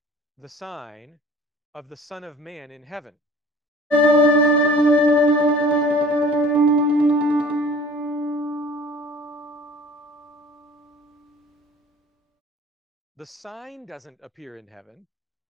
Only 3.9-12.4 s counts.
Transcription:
Already playing: guzheng D3 A3 D4, dizi D5, xiao D5
3.92 hammered dulcimer D4
4.04 hammered dulcimer D4
4.14 hammered dulcimer D4
4.25 hammered dulcimer D4
4.35 hammered dulcimer D4
4.45 hammered dulcimer D4
4.56 hammered dulcimer D4
4.65 hammered dulcimer D4
4.78 hammered dulcimer D4
4.88 hammered dulcimer D4
4.98 hammered dulcimer D4
5.08 hammered dulcimer D4
5.17 hammered dulcimer D4
5.28 hammered dulcimer D4
5.40 hammered dulcimer D4
5.49 hammered dulcimer D4
5.60 hammered dulcimer D4
5.71 hammered dulcimer D4
5.81 hammered dulcimer D4
5.90 hammered dulcimer D4
6.01 hammered dulcimer D4
6.10 hammered dulcimer D4
6.22 hammered dulcimer D4
6.32 hammered dulcimer D4
6.44 hammered dulcimer D4
6.55 hammered dulcimer D4
6.67 hammered dulcimer D4
6.78 hammered dulcimer D4
6.90 hammered dulcimer D4
7.00 hammered dulcimer D4
7.09 hammered dulcimer D4
7.21 hammered dulcimer D4
7.30 hammered dulcimer D4
7.40 hammered dulcimer D4
7.50 hammered dulcimer D4

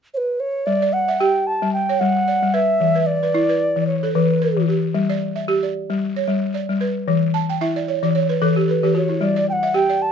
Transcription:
0.14 ocarina B4 C#5
0.40 ocarina C#5
0.66 balafon G3, ocarina D5
0.82 balafon D5
0.93 ocarina F#5
1.08 balafon E5
1.20 balafon G4, ocarina G5
1.47 ocarina A5
1.62 balafon G3
1.73 ocarina G5
1.89 balafon C#5
1.99 balafon G3, ocarina F#5
2.28 balafon D5
2.43 balafon G3
2.54 balafon B4, ocarina E5
2.81 balafon E3
2.95 balafon B4
3.06 ocarina D5
3.23 balafon B4
3.34 balafon E4
3.49 balafon B4
3.76 balafon E3
3.87 ocarina C#5
4.03 balafon A4
4.14 balafon E3, ocarina B4
4.42 balafon B4
4.57 balafon E3
4.68 balafon G4
4.94 balafon G3
5.10 balafon D5
5.36 balafon E5
5.48 balafon G4
5.63 balafon D5
5.90 balafon G3
6.16 balafon C#5
6.28 balafon G3
6.54 balafon D5
6.69 balafon G3
6.81 balafon B4
7.08 balafon E3
7.34 balafon A5
7.50 balafon G5
7.61 balafon E4 E5
7.76 balafon D5
7.88 balafon C#5
8.03 balafon E3 D5
8.15 balafon C#5
8.29 balafon B4
8.42 balafon E3 A4
8.56 balafon G4
8.68 balafon A4, ocarina B4
8.83 balafon E3 G4
8.95 balafon F#4, ocarina C#5
9.09 balafon E4
9.21 balafon G3, ocarina D5
9.36 balafon D5
9.49 ocarina F#5 G5
9.63 balafon E5
9.74 balafon G4, ocarina G5
9.90 balafon D5
10.02 ocarina A5

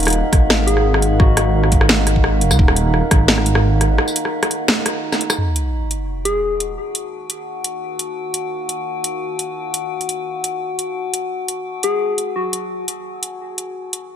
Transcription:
Already playing: detuned saw bass D#1, analog synth pad D#4 A#4 F5 F#5, synth drone D#4
0.00 closed hi-hat
0.03 closed hi-hat
0.05 cross-stick, closed hi-hat
0.08 closed hi-hat
0.10 closed hi-hat
0.13 closed hi-hat
0.32 detuned saw bass G#1, kick, cross-stick, closed hi-hat
0.50 cross-stick, snare
0.67 soft synth lead G#4, closed hi-hat
0.77 cross-stick
0.94 cross-stick
1.02 closed hi-hat
1.19 soft synth lead F#4, kick, cross-stick
1.37 cross-stick, closed hi-hat
1.64 cross-stick
1.72 detuned saw bass G#1, kick, closed hi-hat
1.81 cross-stick
1.89 snare
2.07 cross-stick, closed hi-hat
2.16 kick
2.24 cross-stick
2.41 detuned saw bass F1, closed hi-hat
2.51 detuned saw bass C#2, cross-stick, tambourine
2.59 detuned saw bass D#1, kick
2.68 cross-stick
2.76 closed hi-hat
2.94 cross-stick
3.11 detuned saw bass G#1, kick, cross-stick, closed hi-hat
3.28 snare
3.38 cross-stick
3.46 closed hi-hat
3.55 cross-stick
3.81 cross-stick, closed hi-hat
3.98 cross-stick
4.08 tambourine
4.16 closed hi-hat
4.25 cross-stick
4.43 cross-stick, closed hi-hat
4.51 closed hi-hat
4.68 cross-stick, snare
4.86 cross-stick, closed hi-hat
5.12 cross-stick, snare, tambourine
5.21 closed hi-hat
5.30 cross-stick, tambourine
5.38 analog synth pad D#4, synth drone F#4, sub drop
5.43 analog synth pad A#4
5.56 closed hi-hat
5.62 analog synth pad F#5
5.72 analog synth pad F5
5.91 closed hi-hat
6.25 soft synth lead G#4, closed hi-hat
6.60 closed hi-hat
6.95 closed hi-hat
7.30 closed hi-hat
7.64 closed hi-hat
7.99 closed hi-hat
8.34 closed hi-hat
8.69 closed hi-hat
9.04 closed hi-hat
9.39 closed hi-hat
9.74 closed hi-hat
10.01 closed hi-hat
10.09 closed hi-hat
10.44 closed hi-hat
10.79 closed hi-hat
11.14 closed hi-hat
11.48 closed hi-hat
11.83 soft synth lead G#4, closed hi-hat
12.11 analog synth pad G#5
12.18 closed hi-hat
12.36 soft synth lead F#4
12.53 closed hi-hat
12.88 closed hi-hat
13.23 closed hi-hat
13.58 closed hi-hat
13.93 closed hi-hat

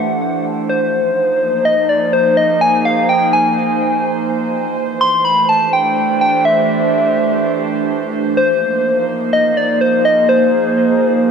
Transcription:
Already playing: ambient pad E3 A3 D4 G4 C5, soft synth lead F#5
0.69 ambient pad F3, soft synth lead C5
0.83 ambient pad D#4
1.15 ambient pad A#3
1.65 soft synth lead D#5
1.89 soft synth lead D5
2.13 soft synth lead C5
2.32 ambient pad G#4
2.37 soft synth lead D#5
2.61 soft synth lead G#5
2.85 soft synth lead F5
3.09 soft synth lead G5
3.33 soft synth lead G#5
4.53 ambient pad E3
4.99 ambient pad A3, soft synth lead C6
5.21 ambient pad G4
5.25 soft synth lead B5
5.45 ambient pad D4, soft synth lead A5
5.73 soft synth lead G5
6.21 soft synth lead G5
6.45 soft synth lead E5
8.37 ambient pad F3, soft synth lead C5
8.46 ambient pad A#3
8.50 ambient pad D#4
9.33 soft synth lead D#5
9.57 soft synth lead D5
9.75 ambient pad G#4
9.81 soft synth lead C5
10.05 soft synth lead D#5
10.29 soft synth lead C5

